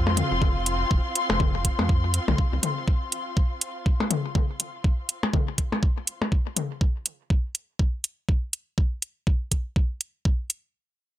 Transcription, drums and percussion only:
0.07 percussion blips medium
0.17 closed hi-hat medium
0.17 high tom medium
0.42 kick loud
0.42 high tom medium
0.66 closed hi-hat medium
0.91 kick loud
1.15 closed hi-hat medium
1.30 percussion blips medium
1.40 kick loud
1.40 high tom medium
1.65 kick medium
1.65 closed hi-hat medium
1.79 percussion blips medium
1.89 kick loud
2.14 closed hi-hat medium
2.28 high tom medium
2.28 percussion blips medium
2.38 kick loud
2.63 closed hi-hat medium
2.63 high tom medium
2.88 kick loud
3.12 closed hi-hat medium
3.37 kick loud
3.61 closed hi-hat medium
3.86 kick loud
4.00 percussion blips medium
4.11 closed hi-hat medium
4.11 high tom medium
4.35 kick loud
4.35 high tom soft
4.60 closed hi-hat medium
4.84 kick loud
5.09 closed hi-hat medium
5.23 percussion blips medium
5.33 kick loud
5.33 high tom medium
5.58 kick medium
5.58 closed hi-hat medium
5.72 percussion blips medium
5.83 kick loud
6.07 closed hi-hat medium
6.22 percussion blips medium
6.32 kick loud
6.56 closed hi-hat medium
6.56 high tom soft
6.81 kick loud
7.06 closed hi-hat medium
7.30 kick loud
7.55 closed hi-hat medium
7.79 kick loud
8.04 closed hi-hat medium
8.29 kick loud
8.53 closed hi-hat medium
8.78 kick loud
9.02 closed hi-hat medium
9.27 kick loud
9.52 kick medium
9.52 closed hi-hat medium
9.76 kick loud
10.01 closed hi-hat medium
10.25 kick loud
10.50 closed hi-hat medium

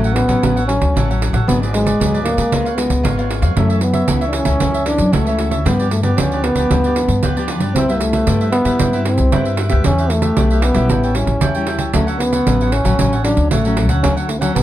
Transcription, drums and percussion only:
0.04 pandeiro soft
0.16 pandeiro medium
0.29 pandeiro medium
0.43 pandeiro medium
0.57 pandeiro soft
0.69 pandeiro medium
0.82 pandeiro medium
0.97 pandeiro medium
1.11 pandeiro soft
1.22 pandeiro medium
1.34 pandeiro medium
1.49 pandeiro medium
1.63 pandeiro soft
1.74 pandeiro medium
1.87 pandeiro medium
2.01 pandeiro medium
2.15 pandeiro soft
2.26 pandeiro medium
2.38 pandeiro medium
2.52 pandeiro medium
2.66 pandeiro soft
2.78 pandeiro medium
2.90 pandeiro medium
3.05 pandeiro medium
3.19 pandeiro soft
3.31 pandeiro medium
3.42 pandeiro medium
3.57 pandeiro medium
3.70 pandeiro soft
3.81 pandeiro medium
3.94 pandeiro medium
4.08 pandeiro medium
4.21 pandeiro soft
4.33 pandeiro medium
4.45 pandeiro medium
4.60 pandeiro medium
4.74 pandeiro soft
4.86 pandeiro medium
4.98 pandeiro medium
5.13 pandeiro medium
5.27 pandeiro soft
5.39 pandeiro medium
5.51 pandeiro soft
5.66 pandeiro medium
5.80 pandeiro soft
5.91 pandeiro medium
6.03 pandeiro medium
6.18 pandeiro medium
6.32 pandeiro soft
6.44 pandeiro medium
6.55 pandeiro medium
6.71 pandeiro medium
6.84 pandeiro soft
6.96 pandeiro medium
7.08 pandeiro soft
7.23 pandeiro medium
7.37 pandeiro soft
7.48 pandeiro medium
7.60 pandeiro medium
7.76 pandeiro medium
7.89 pandeiro soft
8.01 pandeiro medium
8.13 pandeiro medium
8.27 pandeiro medium
8.41 pandeiro soft
8.52 pandeiro medium
8.65 pandeiro medium
8.79 pandeiro medium
8.93 pandeiro soft
9.05 pandeiro medium
9.18 pandeiro medium
9.32 pandeiro medium
9.45 pandeiro soft
9.57 pandeiro medium
9.69 pandeiro soft
9.84 pandeiro medium
9.98 pandeiro soft
10.10 pandeiro medium
10.22 pandeiro medium
10.37 pandeiro medium
10.51 pandeiro soft
10.62 pandeiro medium
10.74 pandeiro medium
10.89 pandeiro medium
11.03 pandeiro soft
11.15 pandeiro medium
11.27 pandeiro medium
11.41 pandeiro medium
11.55 pandeiro soft
11.67 pandeiro medium
11.79 pandeiro medium
11.93 pandeiro medium
12.08 pandeiro soft
12.20 pandeiro medium
12.33 pandeiro medium
12.47 pandeiro medium
12.61 pandeiro soft
12.72 pandeiro medium
12.85 pandeiro medium
12.99 pandeiro medium
13.13 pandeiro soft
13.25 pandeiro medium
13.37 pandeiro soft
13.51 pandeiro medium
13.65 pandeiro soft
13.77 pandeiro medium
13.89 pandeiro medium
14.04 pandeiro medium
14.17 pandeiro soft
14.29 pandeiro medium
14.42 pandeiro medium
14.56 pandeiro medium

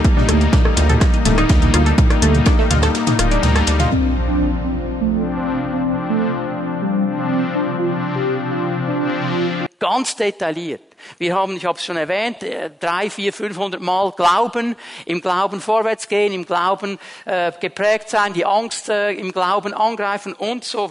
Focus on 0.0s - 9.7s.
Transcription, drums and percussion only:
0.04 kick loud
0.04 closed hi-hat soft
0.04 ride medium
0.17 snare soft
0.17 mid tom loud
0.29 cross-stick medium
0.29 closed hi-hat loud
0.29 ride medium
0.41 closed hi-hat soft
0.41 ride soft
0.53 kick loud
0.53 snare loud
0.53 closed hi-hat soft
0.53 mid tom medium
0.53 ride medium
0.65 cross-stick medium
0.77 snare loud
0.77 closed hi-hat loud
0.77 ride medium
0.89 closed hi-hat soft
0.89 mid tom loud
0.89 ride soft
1.00 kick loud
1.00 cross-stick medium
1.00 snare loud
1.00 closed hi-hat soft
1.00 ride medium
1.14 closed hi-hat soft
1.25 snare loud
1.25 closed hi-hat loud
1.25 mid tom loud
1.25 ride medium
1.38 cross-stick medium
1.38 closed hi-hat soft
1.49 kick loud
1.49 snare loud
1.49 closed hi-hat soft
1.49 ride medium
1.62 closed hi-hat soft
1.62 mid tom medium
1.62 ride soft
1.74 cross-stick medium
1.74 closed hi-hat loud
1.74 ride medium
1.86 closed hi-hat soft
1.98 kick loud
1.98 closed hi-hat soft
1.98 mid tom loud
1.98 ride medium
2.10 cross-stick medium
2.10 closed hi-hat soft
2.22 closed hi-hat loud
2.22 ride medium
2.35 closed hi-hat soft
2.35 mid tom medium
2.46 kick loud
2.46 cross-stick medium
2.46 snare loud
2.46 closed hi-hat soft
2.46 ride medium
2.59 snare soft
2.71 snare loud
2.71 closed hi-hat loud
2.71 mid tom medium
2.71 ride medium
2.82 cross-stick medium
2.82 snare loud
2.82 closed hi-hat soft
2.82 ride medium
2.95 snare loud
2.95 closed hi-hat soft
2.95 ride medium
3.07 snare loud
3.07 closed hi-hat medium
3.07 mid tom medium
3.07 ride medium
3.19 cross-stick medium
3.19 closed hi-hat loud
3.19 ride medium
3.31 closed hi-hat soft
3.43 snare loud
3.43 closed hi-hat soft
3.43 mid tom medium
3.43 ride medium
3.56 cross-stick medium
3.56 snare medium
3.56 closed hi-hat soft
3.67 snare loud
3.67 closed hi-hat loud
3.67 ride medium
3.79 snare loud
3.79 closed hi-hat soft
3.79 mid tom medium
3.79 ride medium

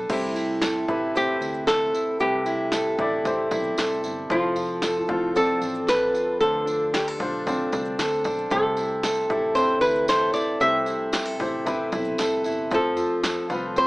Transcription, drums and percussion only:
0.09 kick loud
0.09 crash loud
0.09 tambourine soft
0.09 shaker medium
0.35 tambourine soft
0.35 shaker soft
0.62 snare loud
0.62 tambourine medium
0.62 shaker medium
0.88 kick medium
0.88 shaker soft
1.15 tambourine medium
1.15 shaker medium
1.41 tambourine soft
1.41 shaker medium
1.54 shaker medium
1.67 snare medium
1.67 tambourine medium
1.67 shaker medium
1.95 tambourine soft
1.95 shaker medium
2.20 shaker medium
2.46 tambourine soft
2.46 shaker soft
2.72 snare loud
2.72 tambourine medium
2.72 shaker medium
2.99 kick medium
2.99 shaker soft
3.25 kick loud
3.25 tambourine medium
3.25 shaker medium
3.51 kick loud
3.51 tambourine soft
3.51 shaker medium
3.64 shaker medium
3.78 snare loud
3.78 tambourine medium
3.78 shaker medium
4.04 tambourine soft
4.04 shaker medium
4.30 kick loud
4.30 shaker medium
4.56 tambourine soft
4.56 shaker soft
4.82 snare loud
4.82 tambourine medium
4.82 shaker medium
5.08 kick medium
5.08 shaker soft
5.35 tambourine medium
5.35 shaker medium
5.62 tambourine medium
5.62 shaker medium
5.75 shaker medium
5.88 snare loud
5.88 tambourine medium
5.88 shaker medium
6.15 tambourine medium
6.15 shaker medium
6.41 tambourine soft
6.41 shaker medium
6.67 tambourine soft
6.67 shaker soft
6.94 snare loud
6.94 tambourine medium
6.94 shaker medium
7.20 kick medium
7.20 tambourine soft
7.20 shaker medium
7.47 kick medium
7.47 tambourine medium
7.47 shaker medium
7.72 kick medium
7.72 tambourine soft
7.72 shaker medium
7.85 shaker medium
7.99 snare loud
7.99 tambourine medium
7.99 shaker medium
8.24 kick medium
8.24 tambourine medium
8.24 shaker soft
8.38 shaker soft
8.50 kick loud
8.50 tambourine soft
8.50 shaker medium
8.77 tambourine soft
8.77 shaker soft
9.03 snare loud
9.03 tambourine medium
9.03 shaker medium
9.30 kick medium
9.30 shaker soft
9.57 tambourine medium
9.57 shaker medium
9.82 tambourine soft
9.82 shaker medium
9.95 shaker medium
10.08 snare medium
10.08 tambourine medium
10.08 shaker medium
10.34 tambourine soft
10.34 shaker medium
10.60 tambourine soft
10.60 shaker medium
10.86 tambourine soft
10.86 shaker medium
11.13 snare loud
11.13 tambourine medium
11.13 shaker medium
11.40 kick medium
11.40 tambourine soft
11.40 shaker medium
11.66 kick medium
11.66 tambourine medium
11.66 shaker medium
11.92 kick medium
11.92 tambourine soft
11.92 shaker medium
12.05 shaker medium
12.18 snare medium
12.18 tambourine medium
12.18 shaker medium
12.44 tambourine soft
12.44 shaker medium
12.71 kick loud
12.71 tambourine soft
12.71 shaker medium
12.97 tambourine soft
12.97 shaker soft
13.23 snare loud
13.23 tambourine medium
13.23 shaker medium
13.49 kick medium
13.49 tambourine soft
13.49 shaker medium
13.76 tambourine medium
13.76 shaker medium

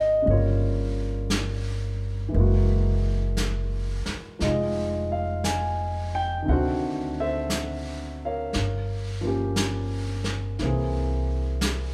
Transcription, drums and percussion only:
0.27 brush sweep soft
1.30 brush sweep soft
1.30 snare soft
1.30 hi-hat pedal soft
2.34 brush sweep soft
3.37 brush sweep soft
3.37 snare soft
3.37 hi-hat pedal soft
4.06 snare soft
4.40 brush sweep soft
4.40 snare soft
5.44 brush sweep soft
5.44 snare soft
5.44 hi-hat pedal soft
6.47 brush sweep soft
7.50 brush sweep soft
7.50 snare soft
7.50 hi-hat pedal soft
8.53 brush sweep soft
8.53 snare soft
9.56 brush sweep soft
9.56 snare soft
9.56 hi-hat pedal soft
10.24 snare soft
10.59 brush sweep soft
10.59 snare soft
11.61 brush sweep soft
11.61 snare soft
11.61 hi-hat pedal soft

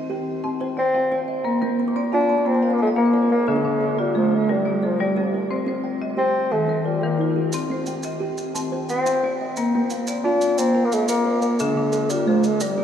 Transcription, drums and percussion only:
7.52 maracas medium
7.86 maracas medium
8.03 maracas medium
8.38 maracas medium
8.55 maracas medium
8.89 maracas medium
9.06 maracas medium
9.57 maracas medium
9.90 maracas medium
10.07 maracas medium
10.41 maracas medium
10.58 maracas medium
10.92 maracas medium
11.08 maracas medium
11.42 maracas medium
11.59 maracas medium
11.92 maracas medium
12.10 maracas medium
12.44 maracas medium
12.60 maracas medium

